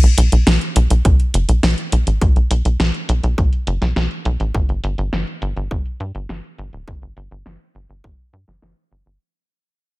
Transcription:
0.03 0.15 B1 medium
0.03 closed hi-hat soft
0.18 0.29 B1 loud
0.18 closed hi-hat medium
0.32 0.44 B1 medium
0.32 closed hi-hat medium
0.47 0.58 B1 loud
0.47 snare loud
0.47 closed hi-hat medium
0.61 closed hi-hat soft
0.76 0.87 B1 medium
0.76 closed hi-hat medium
0.90 1.02 B1 medium
0.90 closed hi-hat medium
1.05 1.17 B1 loud
1.05 kick loud
1.05 closed hi-hat medium
1.20 closed hi-hat soft
1.34 1.46 F#1 medium
1.34 closed hi-hat medium
1.49 1.60 B1 medium
1.49 closed hi-hat medium
1.63 1.75 B1 loud
1.63 snare loud
1.63 closed hi-hat medium
1.78 closed hi-hat soft
1.92 2.04 B1 medium
1.92 closed hi-hat medium
2.07 2.19 A1 medium
2.07 closed hi-hat medium
2.21 2.33 B1 loud
2.21 kick loud
2.21 closed hi-hat medium
2.36 2.48 B1 medium
2.36 closed hi-hat soft
2.51 2.62 B1 medium
2.51 closed hi-hat medium
2.65 2.77 B1 medium
2.65 closed hi-hat soft
2.80 2.91 B1 medium
2.80 snare loud
2.80 closed hi-hat medium
2.94 closed hi-hat soft
3.09 3.20 B1 medium
3.09 closed hi-hat medium
3.23 3.35 B1 medium
3.23 closed hi-hat medium
3.38 3.50 B1 loud
3.38 kick loud
3.38 closed hi-hat medium
3.53 closed hi-hat soft
3.67 3.79 F#1 medium
3.67 closed hi-hat medium
3.82 3.93 B1 medium
3.82 snare soft
3.82 closed hi-hat soft
3.96 4.08 B1 loud
3.96 snare loud
3.96 closed hi-hat medium
4.11 closed hi-hat soft
4.25 4.37 B1 medium
4.25 closed hi-hat medium
4.40 4.52 A1 medium
4.40 closed hi-hat soft
4.55 4.66 G1 loud
4.55 kick loud
4.55 closed hi-hat soft
4.69 4.81 G1 medium
4.69 closed hi-hat soft
4.84 4.95 G1 medium
4.84 closed hi-hat medium
4.98 5.10 G1 medium
4.98 closed hi-hat soft
5.13 5.24 G1 medium
5.13 snare loud
5.13 closed hi-hat soft
5.27 closed hi-hat soft
5.42 5.53 G1 medium
5.42 closed hi-hat medium
5.56 5.68 G1 medium
5.56 closed hi-hat medium
5.71 5.83 G1 loud
5.71 kick loud
5.71 closed hi-hat medium
5.86 closed hi-hat soft
6.00 6.12 G2 medium
6.00 closed hi-hat medium
6.15 6.26 G1 medium
6.15 closed hi-hat soft
6.29 6.41 G1 medium
6.29 snare loud
6.29 closed hi-hat soft
6.44 closed hi-hat soft
6.58 6.70 G1 medium
6.58 closed hi-hat medium
6.73 6.85 D1 medium
6.73 closed hi-hat soft
6.88 6.99 G1 loud
6.88 kick loud
6.88 closed hi-hat soft
7.02 7.14 G1 medium
7.02 closed hi-hat soft
7.17 7.28 G1 medium
7.17 closed hi-hat medium
7.31 7.43 G1 medium
7.31 closed hi-hat soft
7.46 7.57 G1 loud
7.46 snare loud
7.46 closed hi-hat soft
7.60 closed hi-hat soft
7.75 7.86 G1 medium
7.75 closed hi-hat medium
7.89 8.01 G1 medium
7.89 closed hi-hat soft
8.04 8.16 G1 loud
8.04 kick loud
8.33 8.45 G2 medium
8.33 closed hi-hat medium
8.48 8.59 G1 medium
8.48 snare soft
8.48 closed hi-hat soft
8.62 8.74 G1 medium
8.62 snare loud
8.91 9.03 G1 medium
8.91 closed hi-hat medium
9.06 9.18 G1 medium

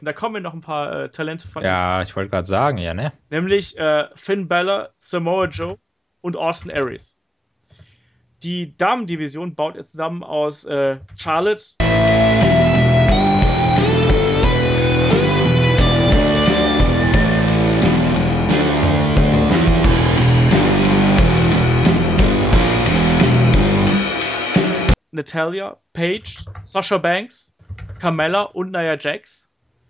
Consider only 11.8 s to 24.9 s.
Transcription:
11.80 12.37 A1 loud
11.80 12.40 A2 medium
11.80 12.40 E3 medium
11.80 12.41 A3 loud
11.80 12.42 E5 loud
12.07 ride medium
12.41 12.73 E1 medium
12.41 12.73 E2 medium
12.41 12.74 B2 medium
12.41 12.74 E3 loud
12.41 13.12 E5 loud
12.41 snare loud
12.41 ride loud
12.74 13.06 E1 medium
12.74 13.01 E2 medium
12.74 13.02 B2 medium
12.74 ride medium
13.08 13.40 G1 loud
13.08 13.41 G2 medium
13.08 13.42 D3 medium
13.08 13.42 G3 medium
13.08 13.80 G5 loud
13.08 kick loud
13.08 ride loud
13.42 14.06 E1 medium
13.42 14.09 E2 medium
13.42 14.09 B2 loud
13.42 14.10 E3 loud
13.42 kick loud
13.42 ride medium
13.76 14.44 A4 medium
13.76 snare loud
13.76 ride loud
14.10 14.41 G1 loud
14.10 14.43 G2 medium
14.10 14.43 D3 loud
14.10 14.43 G3 loud
14.10 kick loud
14.10 ride medium
14.43 15.07 E1 loud
14.43 15.10 E2 medium
14.43 15.11 B2 loud
14.43 15.11 E3 medium
14.43 15.07 B4 loud
14.43 kick loud
14.43 ride loud
14.78 ride medium
15.11 15.43 G1 medium
15.11 15.44 G2 medium
15.11 15.44 D3 medium
15.11 15.45 G3 medium
15.11 15.81 B4 medium
15.11 snare loud
15.11 ride medium
15.45 15.76 E1 medium
15.45 15.72 E2 medium
15.45 15.72 B2 medium
15.45 ride medium
15.78 16.10 E1 loud
15.78 16.11 E2 medium
15.78 16.11 B2 medium
15.78 16.12 E3 medium
15.78 19.13 D5 loud
15.78 kick loud
15.78 ride loud
16.11 16.76 D2 loud
16.11 16.79 D3 medium
16.11 16.79 A3 medium
16.11 16.79 D4 loud
16.11 kick loud
16.11 ride medium
16.46 snare loud
16.46 ride loud
16.80 17.12 E1 loud
16.80 17.13 E2 medium
16.80 17.13 B2 loud
16.80 17.13 E3 loud
16.80 kick loud
16.80 ride medium
17.14 17.78 A1 loud
17.14 17.81 A2 medium
17.14 17.81 E3 medium
17.14 17.82 A3 loud
17.14 kick loud
17.14 ride medium
17.48 ride medium
17.82 18.13 E1 loud
17.82 18.14 E2 medium
17.82 18.14 B2 medium
17.82 18.15 E3 medium
17.82 snare loud
17.82 ride medium
18.15 18.47 E1 medium
18.15 18.42 E2 medium
18.15 18.42 B2 medium
18.15 ride medium
18.49 19.13 D2 loud
18.49 19.15 D3 medium
18.49 19.16 A3 loud
18.49 19.16 D4 medium
18.49 snare medium
18.83 mid tom medium
19.16 19.48 D2 loud
19.16 19.49 D3 medium
19.16 19.50 A3 medium
19.16 19.50 D4 loud
19.16 kick medium
19.34 mid tom medium
19.50 19.82 E2 medium
19.50 19.83 E3 medium
19.50 19.83 B3 loud
19.50 19.84 E4 loud
19.50 snare loud
19.68 kick medium
19.84 20.16 E1 medium
19.84 20.17 E2 medium
19.84 20.17 B2 medium
19.84 20.17 E3 loud
19.84 kick loud
19.84 crash loud
20.17 20.49 E1 medium
20.17 20.45 E2 medium
20.17 20.45 B2 medium
20.17 ride medium
20.51 21.15 G1 loud
20.51 21.18 G2 medium
20.51 21.18 D3 medium
20.51 21.18 G3 medium
20.51 snare loud
20.51 ride medium
20.85 ride medium
21.18 21.50 E1 loud
21.18 21.50 E2 medium
21.18 21.51 B2 medium
21.18 21.52 E3 medium
21.18 kick loud
21.18 ride loud
21.51 21.84 E1 medium
21.51 21.79 E2 medium
21.51 21.80 B2 medium
21.51 ride medium
21.84 22.18 E1 medium
21.84 22.12 E2 medium
21.84 22.13 B2 medium
21.84 snare loud
21.84 ride loud
22.18 22.51 G1 loud
22.18 22.52 G2 medium
22.18 22.52 D3 loud
22.18 22.52 G3 loud
22.18 kick loud
22.18 ride medium
22.52 22.85 A#1 loud
22.52 22.86 A#2 medium
22.52 22.86 F3 medium
22.52 22.86 A#3 loud
22.52 kick loud
22.52 ride loud
22.86 23.19 E1 loud
22.86 23.19 E2 medium
22.86 23.19 B2 medium
22.86 23.20 E3 loud
22.86 ride medium
23.20 23.53 E1 medium
23.20 23.48 E2 medium
23.20 23.48 B2 medium
23.20 snare loud
23.20 ride loud
23.53 23.86 G1 loud
23.53 23.87 G2 loud
23.53 23.88 D3 loud
23.53 23.88 G3 loud
23.53 kick loud
23.53 ride medium
23.87 ride loud
24.21 ride medium
24.54 snare loud
24.54 ride loud
24.89 24.94 B1 loud
24.89 24.94 B2 loud
24.89 24.94 F#3 loud
24.89 kick loud
24.89 ride medium

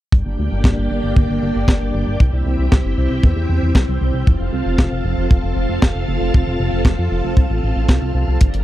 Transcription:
0.12 0.23 G1 medium
0.12 2.18 A#3 medium
0.12 2.18 D4 medium
0.12 2.18 G4 medium
0.12 2.18 D5 medium
0.12 2.18 G5 medium
0.12 kick loud
0.26 0.36 G1 medium
0.39 0.49 D2 medium
0.52 0.62 G1 medium
0.64 0.75 G1 loud
0.64 kick medium
0.64 snare loud
0.78 0.88 G1 medium
0.91 1.01 G1 medium
1.03 1.14 G1 medium
1.16 1.27 G1 loud
1.16 kick loud
1.29 1.40 G1 medium
1.43 1.53 G1 medium
1.55 1.66 G1 medium
1.68 1.79 G1 medium
1.68 kick medium
1.68 snare loud
1.81 1.92 G1 medium
1.94 2.05 G1 medium
2.07 2.17 G1 medium
2.20 2.30 C2 medium
2.20 8.37 C4 medium
2.20 4.25 E4 medium
2.20 4.25 G4 medium
2.20 4.25 E5 medium
2.20 4.25 G5 medium
2.20 kick loud
2.33 2.43 C2 medium
2.46 2.56 C2 medium
2.59 2.69 C2 medium
2.72 2.82 C2 medium
2.72 kick medium
2.72 snare loud
2.85 2.95 G1 medium
2.98 3.08 C2 medium
3.11 3.21 C2 medium
3.23 3.34 E2 loud
3.23 kick loud
3.36 3.47 E2 medium
3.49 3.60 E2 medium
3.62 3.73 E2 medium
3.75 3.85 C2 medium
3.75 kick loud
3.75 snare loud
3.88 3.99 C2 medium
4.01 4.12 C2 medium
4.14 4.24 C2 medium
4.27 4.37 F1 loud
4.27 8.37 F4 medium
4.27 8.37 A4 medium
4.27 8.37 F5 medium
4.27 8.37 A5 medium
4.27 kick loud
4.40 4.50 F1 medium
4.53 4.63 C2 medium
4.66 4.76 F1 medium
4.78 4.89 F1 loud
4.78 kick medium
4.78 snare loud
4.92 5.02 F1 medium
5.04 5.15 F1 medium
5.18 5.28 F1 medium
5.31 5.41 F1 medium
5.31 kick loud
5.43 5.54 F1 medium
5.56 5.67 F1 medium
5.69 5.80 F1 medium
5.82 5.93 F1 medium
5.82 kick medium
5.82 snare loud
5.95 6.05 F1 medium
6.08 6.18 F1 medium
6.21 6.31 F1 medium
6.34 6.45 F1 loud
6.34 kick loud
6.47 6.57 F1 medium
6.60 6.70 F1 medium
6.73 6.83 F1 medium
6.85 6.96 F1 loud
6.85 kick loud
6.85 snare loud
6.99 7.09 F2 medium
7.11 7.22 F1 medium
7.24 7.35 F1 medium
7.37 7.47 C2 loud
7.37 kick loud
7.50 7.61 A1 medium
7.63 7.74 A1 medium
7.76 7.86 A1 medium
7.89 7.99 C2 medium
7.89 kick medium
7.89 snare loud
8.02 8.12 C2 medium
8.15 8.25 C2 medium
8.28 8.38 C2 medium
8.41 8.51 G1 loud
8.41 8.64 D4 medium
8.41 8.64 G4 medium
8.41 8.64 A#4 medium
8.41 8.64 G5 medium
8.41 8.64 A#5 medium
8.41 kick loud
8.41 closed hi-hat medium
8.54 8.64 G1 medium
8.54 closed hi-hat soft

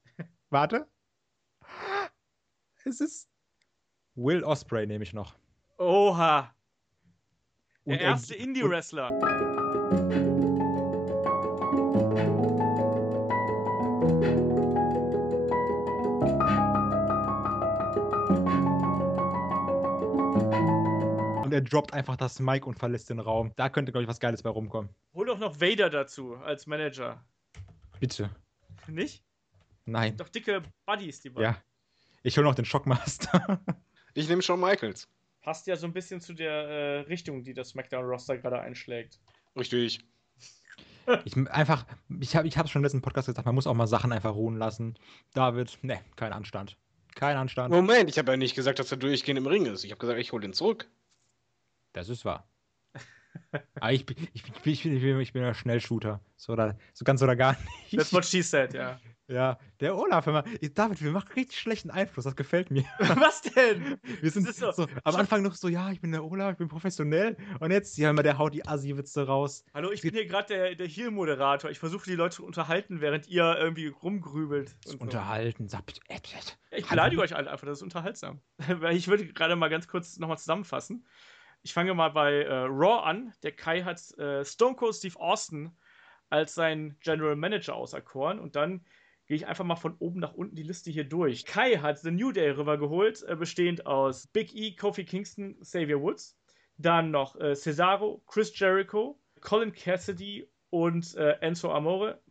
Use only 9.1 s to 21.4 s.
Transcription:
9.10 9.88 C#3 soft
9.10 9.94 G#3 soft
9.10 9.94 F#4 soft
9.10 9.41 G#4 soft
9.10 9.94 E5 soft
9.10 9.94 G#5 soft
9.22 9.50 D#6 soft
9.22 9.87 E6 soft
9.22 9.89 G#6 soft
9.29 9.90 D#7 soft
9.41 9.68 G#4 soft
9.58 9.85 D#6 soft
9.74 9.92 G#4 soft
9.91 11.90 F#2 soft
9.91 10.19 C#5 soft
10.10 10.37 A4 soft
10.15 10.51 C#3 soft
10.27 10.43 G#4 soft
10.38 10.74 C#4 soft
10.43 10.70 A4 soft
10.60 10.87 A5 soft
10.76 11.03 C#5 soft
10.93 11.20 A4 soft
11.10 11.37 C#5 soft
11.26 11.53 C#6 medium
11.44 11.71 A4 soft
11.62 11.88 C#6 soft
11.72 11.95 C#4 soft
11.77 11.94 A4 soft
11.94 13.99 A2 medium
11.94 12.21 C#5 soft
12.11 12.38 A4 soft
12.16 12.53 E3 soft
12.27 12.45 G#4 soft
12.38 12.75 B3 soft
12.43 12.72 A4 medium
12.60 12.89 A5 soft
12.78 13.07 C#5 soft
12.96 13.24 A4 soft
13.14 13.42 C#5 soft
13.30 13.59 B5 medium
13.49 13.77 A4 soft
13.67 13.95 B5 soft
13.80 14.03 B3 soft
13.85 14.03 A4 soft
14.02 16.19 E2 soft
14.02 14.32 B4 soft
14.21 14.51 G#4 soft
14.26 14.66 B2 soft
14.37 14.57 F#4 soft
14.50 14.91 B3 soft
14.57 14.87 G#4 soft
14.76 15.06 G#5 soft
14.95 15.25 B4 soft
15.14 15.43 G#4 soft
15.32 15.62 B4 soft
15.51 15.80 B5 medium
15.69 15.99 G#4 soft
15.87 16.16 B5 soft
15.99 16.23 B3 soft
16.05 16.23 G#4 soft
16.22 18.25 C#2 medium
16.22 16.51 E5 soft
16.40 16.69 D#6 medium
16.47 16.84 G#2 soft
16.57 16.86 G#5 soft
16.75 17.03 D#6 soft
16.92 17.21 E5 soft
17.10 17.38 D#6 soft
17.28 17.45 C#6 soft
17.45 17.72 D#6 soft
17.62 17.89 E5 soft
17.80 18.07 D#6 soft
17.96 18.23 G#4 soft
18.13 18.30 D#6 soft
18.29 20.30 F#2 soft
18.29 18.57 C#5 soft
18.46 18.74 C#6 medium
18.53 18.89 C#3 soft
18.66 18.92 A5 soft
18.83 19.09 C#6 soft
19.00 19.26 C#5 soft
19.18 19.44 C#6 soft
19.34 19.50 B5 soft
19.51 19.77 C#6 soft
19.68 19.94 C#5 soft
19.84 20.11 C#6 soft
20.02 20.29 A4 soft
20.14 20.35 C#4 soft
20.19 20.35 C#6 soft
20.35 21.43 A2 medium
20.35 20.62 C#5 soft
20.53 20.79 B5 medium
20.58 20.94 E3 soft
20.68 20.96 A5 soft
20.85 21.12 B5 soft
21.01 21.29 C#5 soft
21.18 21.43 B5 soft
21.37 21.43 A5 soft

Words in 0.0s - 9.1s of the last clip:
Warte. Es ist. Will Osprey nehme ich noch. Oha. Der Und er- erste Indie-Wrestler.